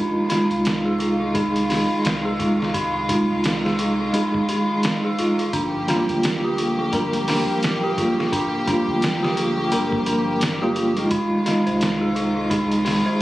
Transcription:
Already playing: sub bass F1, string section D#3 G#3 F4, tine electric piano G#3 D#4 F4, synth bell D#4
0.29 tine electric piano G#3 D#4 F4, synth bell D#4, snare, closed hi-hat
0.50 sub bass C2, closed hi-hat
0.65 snare, closed hi-hat
0.85 synth bell G#4
0.99 synth bell F4, closed hi-hat
1.20 synth bell F4
1.34 tine electric piano G#3 D#4 G#4, synth bell D#4, kick, closed hi-hat
1.56 closed hi-hat
1.70 synth bell D#4, snare, open hi-hat
2.05 sub bass C2, snare, closed hi-hat
2.25 synth bell G#4
2.39 tine electric piano G#3 D#4 F4, synth bell F4, kick, closed hi-hat
2.60 synth bell F4, snare
2.74 synth bell D#4, kick, closed hi-hat
3.08 tine electric piano G#3 D#4 F4, synth bell D#4, kick, closed hi-hat
3.30 sub bass C2
3.44 snare, closed hi-hat
3.65 synth bell G#4, snare
3.79 synth bell F4, closed hi-hat
4.00 synth bell F4
4.13 tine electric piano G#3 D#4 G#4, synth bell D#4, closed hi-hat
4.34 kick
4.49 synth bell D#4, closed hi-hat
4.83 snare, closed hi-hat
5.05 synth bell G#4
5.18 sub bass D#1, tine electric piano G#3 D#4 F4, synth bell F4, closed hi-hat
5.39 sub bass F1, synth bell F4, closed hi-hat
5.53 sub bass G1, string section F3 A#3 G4, synth bell D4, kick, closed hi-hat
5.87 tine electric piano G3 A#3 F4, synth bell D4, snare, closed hi-hat
6.09 sub bass D2, closed hi-hat
6.23 snare, closed hi-hat
6.44 synth bell G4
6.58 synth bell F4, closed hi-hat
6.79 synth bell F4
6.92 tine electric piano G3 A#3 A#4, synth bell D4, kick, closed hi-hat
7.13 closed hi-hat
7.28 synth bell D4, snare, open hi-hat
7.62 sub bass D1, snare, closed hi-hat
7.83 synth bell G4
7.97 tine electric piano G3 A#3 F4, synth bell F4, kick, closed hi-hat
8.18 synth bell F4, snare
8.32 synth bell D4, kick, closed hi-hat
8.67 tine electric piano G3 A#3 F4, synth bell D4, kick, closed hi-hat
8.88 sub bass D2
9.02 snare, closed hi-hat
9.23 synth bell G4, snare
9.37 synth bell F4, closed hi-hat
9.58 synth bell F4
9.71 sub bass G1, tine electric piano G3 A#3 A#4, synth bell D4, closed hi-hat
9.92 kick
10.06 synth bell D4, closed hi-hat
10.41 snare, closed hi-hat
10.62 tine electric piano G3 A#3 F4, synth bell G4
10.76 synth bell F4, closed hi-hat
10.97 tine electric piano G#3 D#4 F4, synth bell F4, closed hi-hat
11.10 sub bass F1, string section D#3 G#3 F4, synth bell D#4, kick, closed hi-hat
11.46 tine electric piano G#3 D#4 F4, synth bell D#4, snare, closed hi-hat
11.66 sub bass C2, synth bell C5, closed hi-hat
11.81 snare, closed hi-hat
12.01 synth bell G#4
12.15 synth bell F4, closed hi-hat
12.36 synth bell F4
12.50 tine electric piano G#3 D#4 G#4, synth bell D#4, kick, closed hi-hat
12.72 closed hi-hat
12.85 synth bell D#4, snare, open hi-hat
13.06 synth bell C5

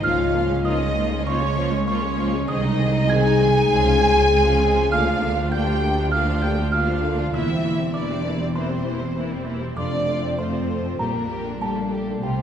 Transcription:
Already playing: harp G#4
0.03 double bass section C#2, cello section C#2, harp C#3, viola section F3 A#3, french horn section F4, violin section F4 F5, music box F6
0.18 viola section G#3, violin section C#4
0.23 harp G#3
0.33 viola section F3 A#3, violin section F4
0.44 harp A#3
0.48 viola section G#3, violin section C#4
0.64 viola section F3 A#3, harp C#4, french horn section D#4, violin section F4 D#5, music box D#6
0.80 viola section G#3, violin section C#4
0.85 harp G#4
0.95 viola section F3 A#3, violin section F4
1.05 harp C#4
1.11 viola section G#3, violin section C#4
1.19 violin section D#5
1.25 harp C#3, viola section F3 A#3, french horn section C#4, violin section F4 C#5, music box C#6
1.41 viola section G#3, violin section C#4
1.46 harp G#3
1.57 viola section F3 A#3, violin section F4
1.66 harp A#3
1.73 viola section G#3, violin section C#4
1.86 viola section F3 A#3, harp C#4, french horn section C#4, violin section F4 C#5, music box C#6
2.03 viola section G#3, violin section C#4, harp G#4
2.18 viola section F3 A#3, violin section F4
2.27 harp C#4
2.34 viola section G#3, violin section C#4
2.47 double bass section C2, cello section C2, harp C3, viola section D#3 C4, french horn section D#4, violin section G#4 D#5, music box D#6
2.64 viola section G#3 D#4, harp G#3, violin section D#4
2.79 viola section D#3 C4, violin section G#4
2.88 harp C4
2.94 viola section G#3 D#4, violin section D#4
3.08 viola section D#3 C4, harp D#4, french horn section G#4, violin section G#4 G#5, music box G#6
3.24 viola section G#3 D#4, violin section D#4
3.29 harp G#4
3.40 viola section D#3 C4, violin section G#4
3.49 harp D#4
3.55 viola section G#3 D#4, violin section D#4
3.69 double bass section C#2, cello section C#2, harp C#3, viola section G#3 C4, violin section G#4
3.85 viola section F3 C#4, violin section F4
3.89 harp G#3
4.00 viola section G#3 C4, violin section G#4
4.10 harp C4
4.16 viola section F3 C#4, violin section F4
4.30 viola section G#3 C4, harp F4, violin section G#4
4.45 viola section F3 C#4, violin section F4
4.61 viola section G#3 C4, violin section G#4
4.70 harp F4
4.76 viola section F3 C#4, violin section F4
4.90 cello section D2, double bass section D2, harp D3, viola section D3 A#3, violin section D4 F5, french horn section F4, music box F6
5.06 viola section F3 D4, violin section F4
5.21 viola section D3 A#3, violin section D4
5.31 harp A#3
5.37 viola section F3 D4, violin section F4
5.51 viola section D3 A#3, violin section D4 G5, harp F4, french horn section G4, music box G6
5.67 viola section F3 D4, violin section F4
5.71 harp A#4
5.82 viola section D3 A#3, violin section D4
5.91 harp F4
5.97 viola section F3 D4, violin section F4
6.11 harp D3, viola section D3 A#3, violin section D4 F5, french horn section F4, music box F6
6.28 viola section F3 D4, violin section F4
6.32 harp D4
6.42 viola section D3 A#3, violin section D4 G5, french horn section G4, music box G6
6.52 harp A#3
6.58 viola section F3 D4, violin section F4
6.72 viola section D3 A#3, violin section D4 F5, harp F4, french horn section F4, music box F6
6.88 viola section F3 D4, violin section F4
6.92 harp A#4
7.03 viola section D3 A#3, violin section D4
7.12 harp F4
7.18 viola section F3 D4, violin section F4
7.33 double bass section E1, cello section E2, harp E3, viola section E3 A#3, violin section E4 E5, french horn section E4, music box E6
7.49 viola section G3 C4, violin section C4
7.53 harp E4
7.64 viola section E3 A#3, violin section E4
7.74 harp A#3
7.79 viola section G3 C4, violin section C4
7.94 viola section E3 A#3, french horn section D4, violin section E4 D5, harp G4, music box D6
8.09 viola section G3 C4, violin section C4
8.14 harp C5
8.24 viola section E3 A#3, violin section E4
8.35 harp G4
8.39 viola section G3 C4, violin section C4
8.55 harp E3, viola section E3 A#3, french horn section C4, violin section E4 C5, music box C6
8.70 viola section G3 C4, violin section C4
8.75 harp E4
8.86 viola section E3 A#3, violin section E4
8.95 harp A#3
9.01 viola section G3 C4, violin section C4
9.15 viola section E3 A#3, violin section E4, harp G4
9.31 viola section G3 C4, violin section C4
9.36 harp C5
9.46 viola section E3 A#3, violin section E4
9.56 harp G4
9.61 viola section G3 C4, violin section C4
9.76 double bass section F1, cello section F2, harp F3, viola section A3, french horn section D4, violin section F4 D5, music box D6
9.92 viola section F3 C4, violin section C4
9.97 harp A3
10.07 viola section A3, violin section F4
10.17 harp F4
10.23 viola section F3 C4, violin section C4
10.38 viola section A3, french horn section C4, violin section F4 C5, harp C5, music box C6
10.53 viola section F3 C4, violin section C4
10.58 harp A4
10.68 viola section A3, violin section F4
10.79 harp C5
10.84 viola section F3 C4, violin section C4
10.98 double bass section A#1, cello section A#2, harp A#2, viola section G3, french horn section A#3, violin section G4 A#4, music box A#5
11.06 violin section C5
11.13 viola section D3 A#3, violin section D4 A#4
11.19 harp A#3
11.29 viola section G3, violin section G4
11.39 harp G3
11.45 viola section D3 A#3, violin section D4
11.60 viola section G3, french horn section A3, harp D4, violin section G4 A4, music box A5
11.76 viola section D3 A#3, violin section D4
11.81 harp D5
11.91 viola section G3, violin section G4
12.02 harp D4
12.07 viola section D3 A#3, violin section D4
12.22 double bass section C2, harp C3, cello section C3, french horn section G3, viola section G3, violin section F4 G4, music box G5
12.38 viola section F3, violin section C4

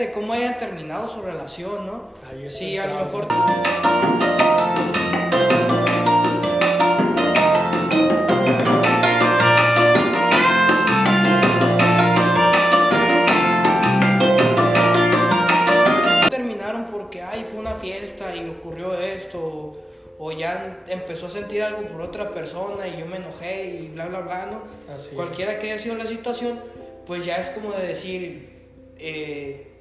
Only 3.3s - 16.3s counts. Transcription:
Already playing: upright bass A#1, nylon-string guitar F3 A#3 D4 F4, cuban tres A#4
3.47 upright bass F2, cuban tres D5
3.65 muted nylon-string guitar stroke, high bongo, high timbale, claves
3.83 nylon-string guitar A#3 D4 F4, cuban tres A#4, high bongo, high timbale
4.01 upright bass F2, nylon-string guitar F3 A#3 D4 F4, high bongo, low bongo, low timbale
4.19 nylon-string guitar A#3 D4 F4, cuban tres D#5, high bongo, high timbale
4.38 nylon-string guitar C3 D#3 A3 C4 F4, cuban tres D#4, high bongo, high timbale, claves
4.58 cuban tres A4, high bongo
4.76 high bongo, high timbale, low timbale
4.94 upright bass F2, cuban tres D#5, high timbale, claves
5.13 muted nylon-string guitar stroke, high bongo
5.32 upright bass C2, nylon-string guitar D#3 A3 C4 F4, cuban tres C5, high bongo, high timbale
5.50 upright bass A#1, nylon-string guitar D#3 A3 C4 F4, high bongo, low bongo, high timbale, low timbale, claves
5.68 nylon-string guitar D#3 A3 C4 F4, cuban tres D5, high bongo
5.87 nylon-string guitar F3 A#3 D4 F4, high bongo, high timbale, claves
6.06 cuban tres A#4, high bongo
6.24 high bongo, high timbale, low timbale
6.43 upright bass F2, cuban tres D5
6.61 muted nylon-string guitar stroke, high bongo, high timbale, claves
6.79 nylon-string guitar A#3 D4 F4, cuban tres A#4, high bongo, high timbale
6.98 upright bass F2, nylon-string guitar F3 A#3 D4 F4, high bongo, low bongo, low timbale
7.16 nylon-string guitar A#3 D4 F4, cuban tres D#5, high bongo, high timbale
7.35 nylon-string guitar C3 D#3 A3 C4 F4, cuban tres D#4, high bongo, high timbale, claves
7.54 cuban tres A4, high bongo
7.73 high bongo, high timbale, low timbale
7.91 upright bass F2, cuban tres D#5, high timbale, claves
8.10 muted nylon-string guitar stroke, high bongo
8.28 upright bass C2, nylon-string guitar D#3 A3 C4 F4, cuban tres C5, low timbale
8.47 upright bass A#1, nylon-string guitar D#3 A3 C4 F4, low bongo, low timbale, claves
8.59 low bongo
8.65 nylon-string guitar D#3 A3 C4 F4, cuban tres D5, low timbale
8.72 low bongo
8.83 nylon-string guitar F3 A#3 D4 F4, trumpet A4, high bongo, high timbale, claves
9.02 cuban tres F4, trumpet A#4, high bongo
9.21 trumpet C5, cuban tres D5, high bongo, high timbale, low timbale
9.39 upright bass A#2, cuban tres A#4, trumpet D5
9.57 muted nylon-string guitar stroke, high bongo, high timbale, claves
9.76 nylon-string guitar A#3 D4 F4, cuban tres D5, high bongo, high timbale
9.95 upright bass F2, nylon-string guitar F3 A#3 D4 F4, cuban tres F4, high bongo, low bongo, low timbale
10.13 nylon-string guitar A#3 D4 F4, trumpet A#4, high bongo, high timbale
10.31 nylon-string guitar C3 D#3 A3 C4 F4, cuban tres F4, trumpet C5, high bongo, high timbale, claves
10.50 high bongo
10.69 cuban tres A4, high bongo, high timbale, low timbale
10.87 upright bass C2, trumpet A4, high timbale, claves
11.05 trumpet F4, cuban tres F5, muted nylon-string guitar stroke, high bongo
11.23 nylon-string guitar D#3 A3 C4 F4, cuban tres C5, high bongo
11.42 upright bass A#1, nylon-string guitar D#3 C4 F4, high bongo, low bongo, high timbale, low timbale, claves
11.60 nylon-string guitar D#3 A3 C4 F4, cuban tres D5, high bongo, high timbale
11.78 nylon-string guitar F3 A#3 D4 F4, trumpet A4, high bongo, high timbale, claves
11.98 cuban tres F4, trumpet A#4, high bongo
12.16 trumpet C5, cuban tres D5, high bongo, high timbale, low timbale
12.35 upright bass F2, cuban tres A#4, trumpet D5
12.53 muted nylon-string guitar stroke, high bongo, high timbale, claves
12.71 nylon-string guitar A#3 D4 F4, cuban tres D5, high bongo, high timbale
12.90 upright bass F2, nylon-string guitar F3 A#3 D4 F4, cuban tres F4, trumpet A#4, high bongo, low bongo, low timbale
13.08 nylon-string guitar A#3 D4 F4, high bongo, high timbale
13.27 nylon-string guitar C3 D#3 A3 C4 F4, cuban tres F4, trumpet A4, high bongo, high timbale, claves
13.47 high bongo
13.65 trumpet G4, cuban tres A4, high bongo, high timbale, low timbale
13.83 upright bass C2, high timbale, claves
14.01 cuban tres F5, muted nylon-string guitar stroke, high bongo
14.19 upright bass C2, nylon-string guitar D#3 A3 C4 F4, cuban tres C5, high bongo
14.38 upright bass A#1, nylon-string guitar D#3 A3 C4 F4, high bongo, low bongo, high timbale, low timbale, claves
14.57 nylon-string guitar D#3 A3 C4 F4, cuban tres D5, high bongo, high timbale
14.75 nylon-string guitar F3 A#3 D4 F4, trumpet A#4, high bongo, high timbale, claves
14.94 cuban tres F4, trumpet D5, high bongo
15.12 trumpet C5, cuban tres D5, high bongo, high timbale, low timbale
15.31 upright bass F2, cuban tres A#4, trumpet A#4
15.49 trumpet A#4, muted nylon-string guitar stroke, high bongo, high timbale, claves
15.67 nylon-string guitar A#3 D4 F4, cuban tres D5, trumpet D5, high bongo, high timbale
15.85 upright bass F2, nylon-string guitar F3 A#3 D4 F4, cuban tres F4, trumpet D#5, high bongo, low bongo, low timbale
16.04 nylon-string guitar A#3 D4 F4, trumpet F5, high bongo, high timbale
16.22 nylon-string guitar C3 D#3 A3 C4 F4, cuban tres F4, high bongo, high timbale, claves

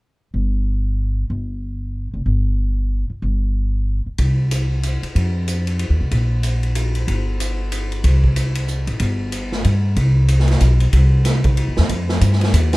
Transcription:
0.34 upright bass G1
1.30 upright bass G1
2.14 upright bass F1
2.26 upright bass G1
3.10 muted upright bass stroke
3.22 upright bass G1
4.06 muted upright bass stroke
4.18 upright bass C2, kick, ride
4.51 hi-hat pedal, ride
4.83 hi-hat pedal, ride
5.03 muted upright bass stroke, ride
5.15 upright bass F2, kick, ride
5.48 hi-hat pedal, ride
5.67 ride
5.79 ride
5.90 upright bass D#2
6.01 upright bass C2
6.11 upright bass A#1, kick, ride
6.43 hi-hat pedal, ride
6.63 ride
6.75 hi-hat pedal, ride
6.95 ride
7.07 upright bass G1, kick, ride
7.40 hi-hat pedal, ride
7.72 hi-hat pedal, ride
7.92 ride
8.04 upright bass C2, kick, ride
8.24 kick
8.36 hi-hat pedal, ride
8.55 ride
8.68 hi-hat pedal
8.87 upright bass G#1, ride
9.00 upright bass G1, kick, ride
9.32 hi-hat pedal, ride
9.52 snare
9.64 upright bass G2, ride
9.96 upright bass C2, kick, ride
10.28 hi-hat pedal, ride
10.40 snare
10.48 snare, ride
10.60 upright bass B1, hi-hat pedal, ride
10.80 ride
10.93 upright bass C2, kick, ride
11.25 snare, hi-hat pedal, ride
11.44 kick, ride
11.57 ride
11.68 upright bass D#2
11.77 upright bass E2, snare
11.89 upright bass F2, kick, ride
12.09 snare
12.21 upright bass G2, kick, hi-hat pedal, ride
12.33 snare
12.41 snare, ride
12.53 upright bass D#2, kick, hi-hat pedal, ride
12.73 snare, ride

